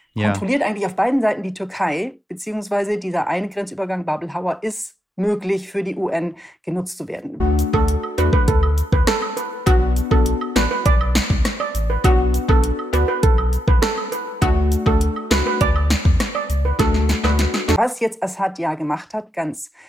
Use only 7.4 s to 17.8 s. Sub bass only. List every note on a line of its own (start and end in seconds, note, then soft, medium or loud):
7.40 7.63 D2 loud
7.74 7.96 D2 loud
8.18 8.30 E2 medium
8.48 8.82 D2 loud
8.92 9.04 D2 medium
9.67 10.01 B1 loud
10.11 10.34 B1 loud
10.56 10.67 A1 loud
10.86 11.20 B1 loud
11.30 11.41 C#2 loud
11.75 11.98 A1 medium
12.04 12.39 B1 loud
12.49 12.72 B1 loud
12.93 13.05 D2 loud
13.23 13.57 B1 loud
13.68 13.79 B1 medium
14.42 14.76 D2 loud
14.86 15.09 D2 medium
15.31 15.42 C#2 medium
15.61 15.95 D2 loud
16.05 16.17 E2 medium
16.50 16.73 C#2 medium
16.79 17.14 D2 loud
17.24 17.47 D2 loud
17.68 17.76 E2 loud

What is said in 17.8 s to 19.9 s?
Was jetzt Assad ja gemacht hat, ganz